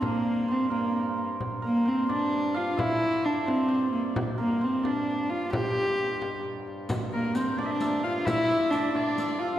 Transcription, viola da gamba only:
X:1
M:6/8
L:1/8
Q:3/8=88
K:Gdor
V:1 name="Viola da gamba"
B,2 C B,2 z | z B, C D2 F | E2 D C2 B, | z B, C D2 F |
G4 z2 | z B, C D2 F | E2 D D2 F |]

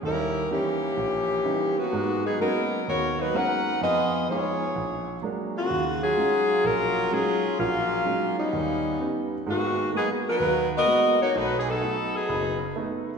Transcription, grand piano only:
X:1
M:4/4
L:1/8
Q:"Swing" 1/4=127
K:Ebm
V:1 name="Grand piano" clef=bass
E,,2 [_F,=G,DE] z B,,,2 [F,G,DE] z | [A,,A,]2 [G,A,B,CD] z E,,2 [G,A,B,CD] z | F,,2 [F,A,E] z B,,,2 [^F,A,B,=D] z | E,,2 [G,A,DEF] z [B,,,B,,]2 [G,A,DEF] z |
[B,,,B,,]2 [G,A,DEF] z E,,2 [=G,=B,DE] z | [K:G#m] [G,,G,]2 [G,A,B,F] z D,,2 [G,A,B,F] z | B,,,2 [=A,B,D] z F,,,2 [A,B,D] z |]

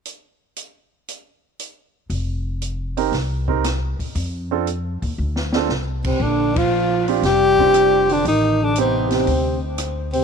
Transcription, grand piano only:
X:1
M:4/4
L:1/8
Q:"Swing" 1/4=117
K:Bb
V:1 name="Grand piano"
z8 | z3 [CEGB] z [CEGB] z2 | z [CDFA] z3 [CDFA] z2 | z3 [CDFG] z [CDFG]3 |
z2 [_C=CEG]2 z4 |]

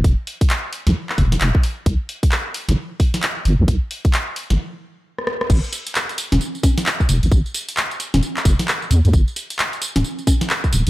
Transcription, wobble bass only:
X:1
M:4/4
L:1/16
Q:"Swing 16ths" 1/4=132
K:Ador
V:1 name="Wobble bass" clef=bass
E,,, z6 B,,, z2 E,,, z E,,, z3 | C,, z6 G,,, z6 G,,, C,, | C,, z6 G,,, z8 | A,,, z6 E,,, z6 E,,, A,,, |
A,,, z6 E,,, z2 F,,, z3 E,, E,, | G,,, z6 D,,, z6 D,,, z |]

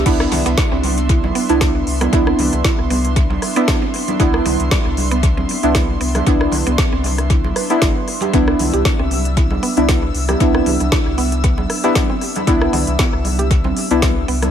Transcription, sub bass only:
X:1
M:4/4
L:1/16
Q:"Swing 16ths" 1/4=116
K:C
V:1 name="Sub bass" clef=bass
C,,2 C,, C,, z C,,4- C,, z C,,3 C,,2 | C,,2 C,, C,, z C,,4- C,, z6 | C,,2 C,, C,, z C,,4- C,, z C,,3 C,,2 | C,,2 C,, C,, z C,,4- C,, z2 G,,, z3 |
C,,2 C,, C,, z C,,4- C,, z C,,3 C,,2 | C,,2 C,, C,, z C,,4- C,, z6 | C,,2 C,, C,, z C,,4- C,, z C,,3 C,,2 |]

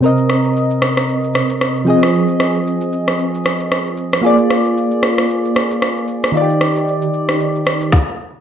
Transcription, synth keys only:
X:1
M:4/4
L:1/8
Q:"Swing 16ths" 1/4=114
K:Cm
V:1 name="Synth keys"
[C,CBe]6- [C,CBe] [F,CAe]- | [F,CAe]6- [F,CAe] z | [B,FAd]8 | [E,EFGd]6 z2 |]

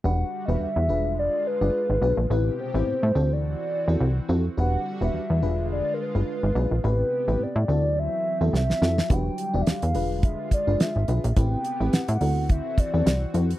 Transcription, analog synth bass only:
X:1
M:4/4
L:1/16
Q:"Swing 16ths" 1/4=106
K:Em
V:1 name="Analog synth bass" clef=bass
E,,,2 z E,,, E,, E,, E,,,4 z G,,, z ^G,,, B,,, ^A,,, | A,,,2 z A,,, A,, A,, D,,4 z E,, C,,2 =F,,2 | E,,,2 z E,,, E,, E,, E,,,4 z G,,, z ^G,,, B,,, ^A,,, | A,,,2 z A,,, A,, A,, D,,4 z E,, C,,2 =F,,2 |
E,,,2 z E,,, E,, E,, E,,,4 z G,,, z ^G,,, B,,, ^A,,, | A,,,2 z A,,, A,, A,, D,,4 z E,, C,,2 =F,,2 |]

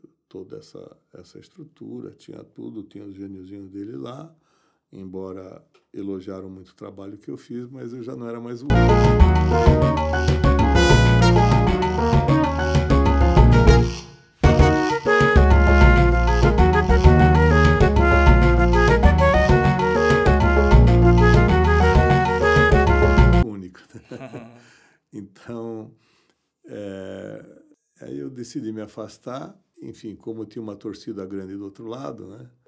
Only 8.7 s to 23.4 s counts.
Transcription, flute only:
X:1
M:4/4
L:1/8
Q:1/4=195
K:Ebm
V:1 name="Flute"
z8 | z8 | z8 | z8 |
z6 G2 | B A2 G F4 | F A F G A B G2 | B A2 G F4 |
F A B =d _d e G2 | B A2 G F2 z2 | F A F G A B G2 | B A2 G F4 |]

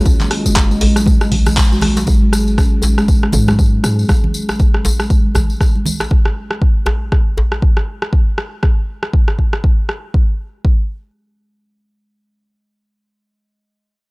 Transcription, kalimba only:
X:1
M:4/4
L:1/16
Q:"Swing 16ths" 1/4=119
K:F#
V:1 name="Kalimba" clef=bass
C z D, G, z G, z F, G, z G, D, z F G, F, | G, z G z C z D, G, z G, z F, G, z G z | z16 | z16 |
z16 | z16 | z16 |]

